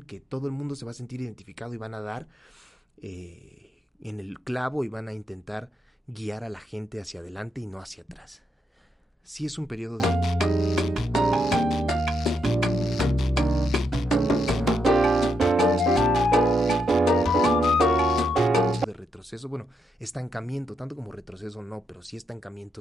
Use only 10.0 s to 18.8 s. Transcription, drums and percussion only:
10.03 high bongo medium
10.03 low bongo medium
10.03 high conga medium
10.03 high timbale medium
10.03 short guiro medium
10.03 maracas medium
10.21 high bongo soft
10.21 high conga soft
10.21 short guiro medium
10.21 maracas soft
10.40 high bongo medium
10.40 high conga soft
10.40 high timbale medium
10.40 long guiro medium
10.40 claves medium
10.40 maracas medium
10.59 high conga soft
10.77 high bongo medium
10.77 high conga loud
10.77 high timbale medium
10.77 short guiro medium
10.77 claves medium
10.77 maracas medium
10.96 high bongo soft
10.96 high conga soft
10.96 high timbale medium
10.96 short guiro medium
10.96 maracas soft
11.15 high bongo medium
11.15 long guiro medium
11.15 maracas medium
11.33 high bongo soft
11.33 high conga soft
11.33 high timbale medium
11.51 high bongo medium
11.51 low bongo medium
11.51 high conga medium
11.51 high timbale medium
11.51 short guiro medium
11.51 claves medium
11.51 maracas medium
11.70 high bongo soft
11.70 high conga soft
11.70 short guiro medium
11.70 maracas soft
11.89 high bongo medium
11.89 high conga soft
11.89 long guiro medium
11.89 maracas medium
12.07 high conga soft
12.07 high timbale medium
12.07 claves medium
12.26 high bongo medium
12.26 high conga loud
12.26 short guiro medium
12.26 maracas medium
12.44 high bongo soft
12.44 high conga soft
12.44 high timbale medium
12.44 short guiro medium
12.44 maracas soft
12.62 high bongo medium
12.62 high conga soft
12.62 low conga medium
12.62 high timbale loud
12.62 long guiro medium
12.62 claves medium
12.62 maracas medium
12.82 high bongo soft
12.99 high bongo medium
12.99 low bongo medium
12.99 high conga medium
12.99 high timbale medium
12.99 short guiro medium
12.99 maracas medium
13.18 high bongo soft
13.18 high conga soft
13.18 short guiro medium
13.18 maracas soft
13.37 high bongo medium
13.37 high conga soft
13.37 high timbale loud
13.37 long guiro medium
13.37 claves medium
13.37 maracas medium
13.55 high conga soft
13.74 high bongo medium
13.74 high conga medium
13.74 high timbale loud
13.74 short guiro medium
13.74 claves medium
13.74 maracas medium
13.93 high bongo soft
13.93 high conga soft
13.93 high timbale medium
13.93 short guiro medium
13.93 maracas soft
14.11 high bongo medium
14.11 high conga soft
14.11 high timbale medium
14.11 long guiro medium
14.11 maracas medium
14.30 high bongo medium
14.30 high conga soft
14.30 high timbale medium
14.48 low bongo medium
14.48 high conga medium
14.48 low timbale medium
14.48 short guiro medium
14.48 claves medium
14.48 maracas medium
14.67 low bongo medium
14.67 low timbale medium
14.67 short guiro medium
14.67 maracas soft
14.85 cowbell loud
14.85 long guiro medium
14.85 maracas medium
15.03 high conga soft
15.03 low agogo loud
15.03 claves medium
15.22 cowbell medium
15.22 high conga loud
15.22 short guiro medium
15.22 maracas medium
15.40 cowbell medium
15.40 high conga soft
15.40 low agogo medium
15.40 short guiro medium
15.40 maracas soft
15.59 cowbell loud
15.59 high conga soft
15.59 low conga medium
15.59 low agogo loud
15.59 long guiro medium
15.59 claves medium
15.59 maracas medium
15.77 high conga soft
15.77 maracas medium
15.96 cowbell medium
15.96 high conga medium
15.96 low agogo medium
15.96 short guiro medium
15.96 maracas medium
16.14 cowbell medium
16.14 high conga soft
16.14 low agogo medium
16.14 short guiro medium
16.14 maracas soft
16.33 cowbell loud
16.33 high conga soft
16.33 low agogo loud
16.33 long guiro medium
16.33 claves medium
16.33 maracas medium
16.51 high conga soft
16.69 cowbell medium
16.69 high conga loud
16.69 low agogo loud
16.69 short guiro medium
16.69 claves medium
16.69 maracas medium
16.88 high conga soft
16.88 short guiro medium
16.88 maracas soft
17.07 cowbell loud
17.07 high conga soft
17.07 low agogo medium
17.07 long guiro medium
17.07 maracas medium
17.25 cowbell medium
17.25 high conga soft
17.43 cowbell medium
17.43 high conga medium
17.43 low timbale medium
17.43 low agogo loud
17.43 short guiro medium
17.43 claves medium
17.43 maracas medium
17.63 short guiro medium
17.63 maracas soft
17.80 cowbell loud
17.80 high conga soft
17.80 long guiro medium
17.80 maracas medium
17.99 high conga soft
17.99 low agogo loud
17.99 claves medium
18.18 cowbell medium
18.18 high conga loud
18.18 short guiro medium
18.18 maracas medium
18.36 cowbell medium
18.36 low agogo medium
18.36 short guiro medium
18.36 maracas soft
18.54 cowbell loud
18.54 high conga soft
18.54 low conga medium
18.54 low agogo loud
18.54 long guiro medium
18.54 claves medium
18.54 maracas medium
18.73 high conga soft
18.73 maracas medium

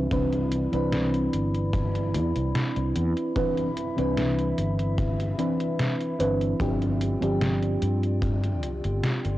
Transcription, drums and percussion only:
0.11 kick loud
0.11 closed hi-hat medium
0.33 closed hi-hat soft
0.52 closed hi-hat medium
0.73 closed hi-hat soft
0.93 snare loud
0.93 closed hi-hat medium
1.14 closed hi-hat soft
1.33 closed hi-hat medium
1.54 closed hi-hat soft
1.73 kick loud
1.73 closed hi-hat medium
1.95 closed hi-hat soft
2.14 closed hi-hat loud
2.36 closed hi-hat soft
2.55 snare loud
2.55 closed hi-hat medium
2.76 closed hi-hat soft
2.96 closed hi-hat medium
3.17 closed hi-hat soft
3.36 kick loud
3.36 closed hi-hat medium
3.57 closed hi-hat soft
3.77 closed hi-hat medium
3.98 closed hi-hat soft
4.17 snare loud
4.17 closed hi-hat medium
4.38 closed hi-hat soft
4.58 closed hi-hat medium
4.79 closed hi-hat soft
4.98 kick loud
4.98 closed hi-hat medium
5.20 closed hi-hat soft
5.39 closed hi-hat medium
5.60 closed hi-hat soft
5.79 snare loud
5.79 closed hi-hat medium
6.01 closed hi-hat soft
6.20 closed hi-hat medium
6.41 closed hi-hat soft
6.60 kick loud
6.60 closed hi-hat medium
6.82 closed hi-hat soft
7.01 closed hi-hat medium
7.22 closed hi-hat soft
7.42 snare loud
7.42 closed hi-hat medium
7.63 closed hi-hat soft
7.82 closed hi-hat medium
8.03 closed hi-hat soft
8.22 kick loud
8.22 closed hi-hat medium
8.44 closed hi-hat soft
8.63 closed hi-hat medium
8.84 closed hi-hat soft
9.04 snare loud
9.04 closed hi-hat medium
9.25 closed hi-hat soft

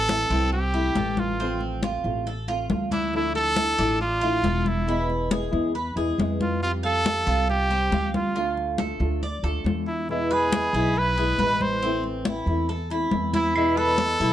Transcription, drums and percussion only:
0.09 high conga medium
0.31 high conga soft
0.53 high conga soft
0.74 high conga soft
0.96 high conga medium
1.17 high conga medium
1.40 high conga soft
1.61 high conga soft
1.83 high conga medium
2.05 high conga soft
2.27 high conga soft
2.48 high conga soft
2.70 high conga medium
2.91 high conga medium
3.13 high conga soft
3.35 high conga soft
3.56 high conga medium
3.79 high conga soft
4.01 high conga soft
4.22 high conga soft
4.44 high conga medium
4.66 high conga medium
4.88 high conga soft
5.10 high conga soft
5.31 high conga medium
5.53 high conga soft
5.76 high conga soft
5.97 high conga soft
6.20 high conga medium
6.41 high conga medium
6.62 high conga soft
6.84 high conga soft
7.06 high conga medium
7.27 high conga soft
7.49 high conga soft
7.70 high conga soft
7.92 high conga medium
8.14 high conga medium
8.36 high conga soft
8.57 high conga soft
8.78 high conga medium
9.01 high conga soft
9.23 high conga soft
9.45 high conga soft
9.66 high conga medium
10.09 high conga soft
10.31 high conga soft
10.53 high conga medium
10.75 high conga soft
10.96 high conga soft
11.18 high conga soft
11.39 high conga medium
11.61 high conga medium
11.82 high conga soft
12.04 high conga soft
12.25 high conga medium
12.47 high conga soft
12.69 high conga soft
12.90 high conga soft
13.11 high conga medium
13.33 high conga medium
13.55 high conga soft
13.55 claves medium
13.77 high conga soft
13.98 high conga medium
14.20 high conga soft

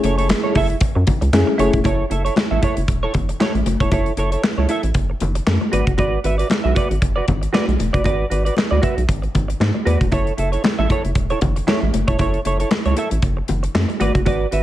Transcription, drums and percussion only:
0.04 closed hi-hat medium
0.04 muted conga soft
0.18 closed hi-hat soft
0.29 snare loud
0.29 clap medium
0.29 closed hi-hat medium
0.29 high conga medium
0.55 kick loud
0.55 open hi-hat medium
0.55 muted conga medium
0.70 closed hi-hat medium
0.81 kick loud
0.81 closed hi-hat loud
1.07 kick loud
1.07 closed hi-hat medium
1.07 muted conga medium
1.07 low conga medium
1.22 closed hi-hat medium
1.33 snare loud
1.33 clap medium
1.33 closed hi-hat medium
1.33 high conga medium
1.59 closed hi-hat medium
1.59 high conga medium
1.73 kick loud
1.73 closed hi-hat medium
1.84 kick loud
1.84 closed hi-hat medium
1.84 muted conga medium
2.11 closed hi-hat medium
2.11 muted conga soft
2.26 closed hi-hat soft
2.36 snare loud
2.36 clap medium
2.36 high conga medium
2.63 kick medium
2.63 closed hi-hat medium
2.63 muted conga soft
2.77 closed hi-hat soft
2.88 kick loud
2.88 closed hi-hat medium
3.14 kick medium
3.14 closed hi-hat medium
3.14 muted conga medium
3.14 low conga medium
3.29 closed hi-hat medium
3.41 snare medium
3.41 clap medium
3.41 high conga medium
3.55 closed hi-hat soft
3.55 high conga soft
3.66 closed hi-hat medium
3.66 high conga medium
3.80 kick medium
3.80 closed hi-hat soft
3.91 kick loud
3.91 closed hi-hat medium
3.91 muted conga medium
4.06 closed hi-hat soft
4.17 closed hi-hat medium
4.32 closed hi-hat soft
4.44 snare loud
4.44 clap medium
4.44 high conga medium
4.69 closed hi-hat medium
4.69 muted conga soft
4.83 closed hi-hat soft
4.94 kick loud
4.94 closed hi-hat medium
5.20 closed hi-hat medium
5.20 muted conga medium
5.20 low conga medium
5.35 closed hi-hat medium
5.47 snare loud
5.47 clap medium
5.47 high conga medium
5.62 high conga medium
5.73 closed hi-hat medium
5.73 high conga medium
5.87 kick medium
5.87 closed hi-hat soft
5.98 kick loud
5.98 closed hi-hat medium
5.98 muted conga medium
6.24 closed hi-hat medium
6.24 muted conga soft
6.39 closed hi-hat soft
6.50 snare loud
6.50 clap medium
6.50 high conga medium
6.76 kick medium
6.76 closed hi-hat medium
6.76 muted conga soft
6.91 closed hi-hat soft
7.02 kick loud
7.02 closed hi-hat loud
7.28 kick medium
7.28 closed hi-hat medium
7.28 muted conga soft
7.28 low conga medium
7.43 closed hi-hat medium
7.54 snare loud
7.54 clap medium
7.54 high conga medium
7.68 closed hi-hat soft
7.68 high conga soft
7.79 closed hi-hat medium
7.79 high conga medium
7.94 kick medium
7.94 closed hi-hat soft
8.04 kick loud
8.04 closed hi-hat medium
8.04 muted conga medium
8.31 closed hi-hat medium
8.46 closed hi-hat soft
8.57 snare loud
8.57 clap medium
8.57 high conga medium
8.83 kick medium
8.83 closed hi-hat medium
8.83 muted conga soft
8.98 closed hi-hat soft
9.09 kick loud
9.09 closed hi-hat medium
9.23 closed hi-hat soft
9.35 kick medium
9.35 closed hi-hat medium
9.35 muted conga medium
9.35 low conga medium
9.50 closed hi-hat medium
9.60 snare loud
9.60 clap medium
9.60 high conga medium
9.75 high conga soft
9.87 closed hi-hat medium
9.87 high conga medium
10.01 kick medium
10.01 closed hi-hat soft
10.12 kick medium
10.12 closed hi-hat medium
10.12 muted conga medium
10.27 closed hi-hat soft
10.38 closed hi-hat medium
10.53 closed hi-hat soft
10.64 snare loud
10.64 clap medium
10.64 high conga medium
10.90 kick medium
10.90 closed hi-hat medium
10.90 muted conga soft
11.05 closed hi-hat soft
11.15 kick loud
11.15 closed hi-hat loud
11.30 closed hi-hat soft
11.41 kick medium
11.41 closed hi-hat medium
11.41 muted conga medium
11.41 low conga medium
11.56 closed hi-hat medium
11.67 snare loud
11.67 clap medium
11.67 high conga medium
11.82 high conga soft
11.94 closed hi-hat medium
11.94 high conga medium
12.08 kick medium
12.08 closed hi-hat soft
12.19 kick loud
12.19 closed hi-hat medium
12.19 muted conga soft
12.34 closed hi-hat soft
12.45 closed hi-hat medium
12.45 muted conga soft
12.60 closed hi-hat soft
12.71 snare loud
12.71 clap medium
12.71 high conga medium
12.85 closed hi-hat soft
12.97 closed hi-hat medium
12.97 muted conga soft
13.11 closed hi-hat soft
13.22 kick loud
13.22 closed hi-hat medium
13.48 closed hi-hat medium
13.48 muted conga medium
13.48 low conga medium
13.64 closed hi-hat medium
13.75 snare loud
13.75 clap medium
13.75 high conga medium
13.89 closed hi-hat soft
13.89 high conga soft
14.01 closed hi-hat medium
14.01 high conga medium
14.15 kick medium
14.15 closed hi-hat soft
14.26 kick medium
14.26 closed hi-hat medium
14.26 muted conga medium
14.52 closed hi-hat medium

